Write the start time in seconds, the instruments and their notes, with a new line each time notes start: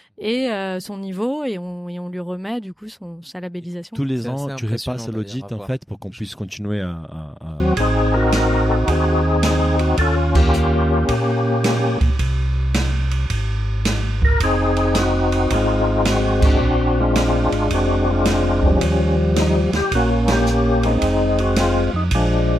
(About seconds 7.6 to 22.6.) Already playing: tonewheel organ D#2 F#3 C4
7.60 tonewheel organ F#4
7.77 tonewheel organ A1 C4 D#4 G#4, kick, ride
8.14 tonewheel organ D#4 F#4 A#4
8.32 snare, hi-hat pedal, ride
8.69 tonewheel organ A4
8.87 tonewheel organ D#2 C4 G#4, kick, ride
8.92 tonewheel organ D#4
9.43 snare, hi-hat pedal, ride
9.79 tonewheel organ F#4, ride
9.97 tonewheel organ D#2 C#4 F4 A4, kick, ride
10.35 tonewheel organ A#3 C#4 G4, kick, crash
10.53 hi-hat pedal
11.08 tonewheel organ A#2, kick, ride
11.64 snare, hi-hat pedal, ride
12.01 tonewheel organ A#2, kick, ride
12.19 tonewheel organ C2, kick, ride
12.74 snare, hi-hat pedal, ride
13.11 ride
13.30 tonewheel organ G#1, kick, ride
13.85 snare, hi-hat pedal, ride
14.22 tonewheel organ A#4, kick
14.40 tonewheel organ F1 C4 D#4 G#4, kick, ride
14.76 ride
14.95 tonewheel organ D#4 F#4, snare, hi-hat pedal, ride
14.99 tonewheel organ C4
15.32 ride
15.50 tonewheel organ G#1 C4 F4, kick, ride
15.54 tonewheel organ G#3
16.05 tonewheel organ F#4, snare, hi-hat pedal, ride
16.42 tonewheel organ C4 D4 F#4, kick, crash
16.60 tonewheel organ A#1
17.00 tonewheel organ G#3 D4 F4
17.15 snare, hi-hat pedal, ride
17.52 tonewheel organ G#1, ride
17.70 tonewheel organ F1 C4 D4 F#4, kick, ride
18.10 tonewheel organ G#3 D4 F4
18.25 snare, hi-hat pedal, ride
18.63 tonewheel organ F3 G3 C#4, kick
18.81 tonewheel organ D#2, kick, ride
19.36 tonewheel organ D#4, snare, hi-hat pedal, ride
19.73 tonewheel organ D#2 G4, snare, ride
19.91 tonewheel organ A#1 A#3 C#4 F#4, kick, ride
20.28 tonewheel organ A#3, snare, ride
20.32 tonewheel organ C#4 G4
20.46 hi-hat pedal
20.83 tonewheel organ G#3 C4 D#4, ride
21.01 tonewheel organ F1, kick, ride
21.38 tonewheel organ F#4, ride
21.56 tonewheel organ F4, snare, hi-hat pedal, ride
21.93 tonewheel organ F2 D#4
22.11 tonewheel organ A#1 G#3 D4, kick, ride
22.15 tonewheel organ F3